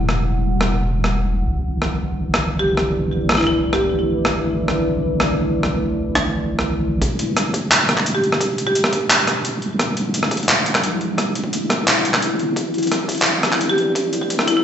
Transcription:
Already playing: wobble bass E1, ambient pad G3 E4 F#5
0.09 cross-stick
0.61 cross-stick
1.04 cross-stick
1.47 wobble bass A1, ambient pad A3 E4 B4 D5
1.82 cross-stick
2.34 cross-stick
2.59 marimba G4
2.77 cross-stick
3.29 cross-stick
3.32 cross-stick
3.35 marimba E4, cross-stick
3.38 cross-stick
3.41 cross-stick
3.44 marimba E4, cross-stick
3.73 marimba G4, cross-stick
4.25 cross-stick
4.68 cross-stick
5.20 cross-stick
5.63 cross-stick
6.15 cross-stick
6.59 cross-stick
7.02 wobble bass E1, ambient pad G3 E4 F#5, kick, closed hi-hat
7.19 closed hi-hat
7.37 cross-stick, closed hi-hat
7.54 kick, closed hi-hat
7.71 clap, closed hi-hat
7.89 cross-stick, closed hi-hat
7.97 clap
8.06 closed hi-hat
8.15 marimba G4
8.24 closed hi-hat
8.32 cross-stick
8.41 wobble bass E1, kick, closed hi-hat
8.58 closed hi-hat
8.67 marimba G4, kick
8.75 closed hi-hat
8.84 cross-stick
8.93 kick, closed hi-hat
9.10 clap, closed hi-hat
9.27 cross-stick, closed hi-hat
9.45 closed hi-hat
9.62 closed hi-hat
9.79 wobble bass E1, kick, cross-stick, closed hi-hat
9.97 closed hi-hat
10.14 closed hi-hat
10.23 cross-stick
10.31 kick, closed hi-hat
10.37 closed hi-hat
10.43 closed hi-hat
10.49 clap
10.66 closed hi-hat
10.75 cross-stick, clap
10.84 wobble bass B1, closed hi-hat
11.01 closed hi-hat
11.18 wobble bass E1, kick, cross-stick, closed hi-hat
11.35 closed hi-hat
11.44 kick
11.53 closed hi-hat
11.70 kick, cross-stick, closed hi-hat
11.88 clap, closed hi-hat
12.05 wobble bass E1, closed hi-hat
12.14 cross-stick, clap
12.22 closed hi-hat
12.39 wobble bass G1, closed hi-hat
12.56 wobble bass A1, ambient pad A3 B4 D5, kick, closed hi-hat
12.74 closed hi-hat
12.78 closed hi-hat
12.83 closed hi-hat
12.87 closed hi-hat
12.92 cross-stick, closed hi-hat
13.08 kick, closed hi-hat
13.12 closed hi-hat
13.15 closed hi-hat
13.18 closed hi-hat
13.21 clap, closed hi-hat
13.23 closed hi-hat
13.26 closed hi-hat
13.43 cross-stick, closed hi-hat
13.52 clap
13.61 closed hi-hat
13.70 marimba G4
13.78 closed hi-hat
13.95 wobble bass A1, kick, closed hi-hat
14.13 closed hi-hat
14.21 kick
14.30 closed hi-hat
14.39 cross-stick
14.47 marimba E4, kick, closed hi-hat
14.57 marimba E4

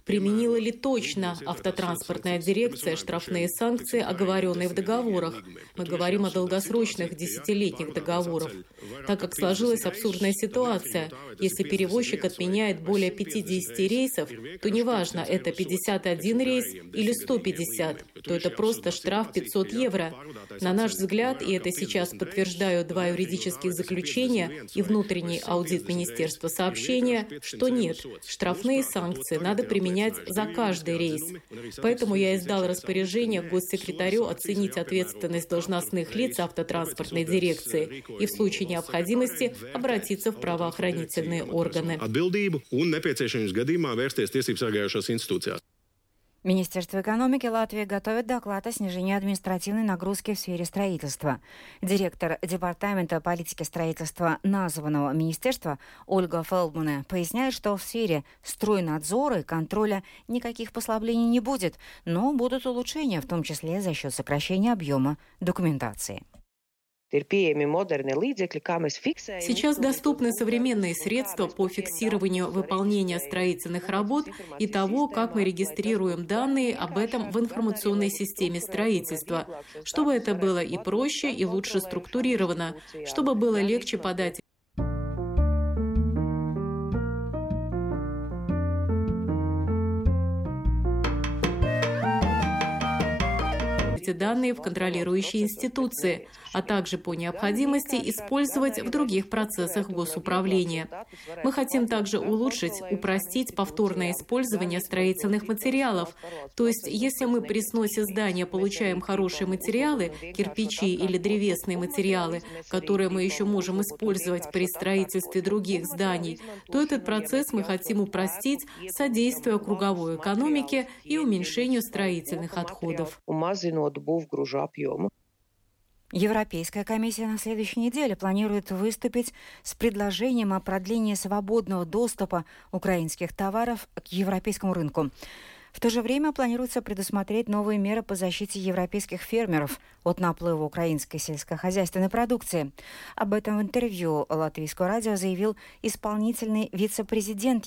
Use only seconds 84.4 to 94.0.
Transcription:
84.78 upright bass A#1, grand piano D3 D4
85.17 grand piano F3 F4
85.37 upright bass D2, grand piano D4 D5
85.77 grand piano A3 A4
85.95 upright bass D#2
86.16 grand piano D#3 D#4
86.56 grand piano G3 G4
86.92 upright bass A#1, grand piano A#3 A#4
87.33 grand piano D#4 D#5
87.50 upright bass A#1
87.72 grand piano F3 F4
87.91 grand piano D3 D4
88.31 grand piano F3 F4
88.49 upright bass F2, grand piano D4 D5
88.89 grand piano A3 A4
89.08 upright bass F2
89.28 grand piano D#3 D#4
89.67 grand piano A3 A4
90.05 upright bass F2, grand piano C4 C5
90.45 upright bass C2, grand piano D#4 D#5
90.65 upright bass A#1
90.84 grand piano F3 F4
91.04 grand piano D3 D4, high bongo, high conga, high timbale
91.24 high conga, high timbale
91.43 grand piano F3 F4, high bongo, high conga, high timbale, low timbale
91.62 upright bass A#2, grand piano D4 D5, mandolin C5, flute D#5, high bongo, high conga
91.82 mandolin A#4, flute D5, high bongo, high conga, high timbale
92.02 grand piano A3 A4, mandolin G5, flute A#5, high conga
92.21 upright bass D#2, mandolin F5, flute A5, high bongo, low bongo, high conga, high timbale, low timbale
92.40 grand piano D#4 D#5, mandolin D#5, flute G5, high bongo, high conga, high timbale
92.61 high bongo, high conga, high timbale
92.80 grand piano A#3 A#4, mandolin D#5, flute G5, high conga, high timbale
93.00 mandolin A#4, flute D#5, high bongo, high conga, high timbale, low timbale
93.20 upright bass A#1, grand piano G3 G4, mandolin C#5, flute F5, high bongo, high conga, high timbale
93.39 grand piano D#4 D#5, mandolin D#5, flute G5, high bongo, high conga
93.52 mandolin A#4, flute D5
93.59 grand piano A#3 A#4, mandolin A#4, flute D#5, high conga, high timbale
93.78 upright bass G#1, high bongo, low bongo, high conga, high timbale, low timbale

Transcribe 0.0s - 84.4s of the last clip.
применила ли точно автотранспортная дирекция штрафные санкции, оговоренные в договорах. Мы говорим о долгосрочных десятилетних договорах. Так как сложилась абсурдная ситуация, если перевозчик отменяет более 50 рейсов, то неважно, это 51 рейс или 150, то это просто штраф 500 евро. На наш взгляд, и это сейчас подтверждают два юридических заключения, сообщения и внутренний аудит Министерства сообщения, что нет, штрафные санкции надо применять за каждый рейс. Поэтому я издал распоряжение госсекретарю оценить ответственность должностных лиц автотранспортной дирекции и в случае необходимости обратиться в правоохранительные органы. Министерство экономики Латвии готовит доклад о снижении административной нагрузки в сфере строительства. Директор Департамента политики строительства названного министерства Ольга Фелдмане поясняет, что в сфере стройнадзора и контроля никаких послаблений не будет, но будут улучшения, в том числе за счет сокращения объема документации. Сейчас доступны современные средства по фиксированию выполнения строительных работ и того, как мы регистрируем данные об этом в информационной системе строительства, чтобы это было и проще, и лучше структурировано, чтобы было легче подать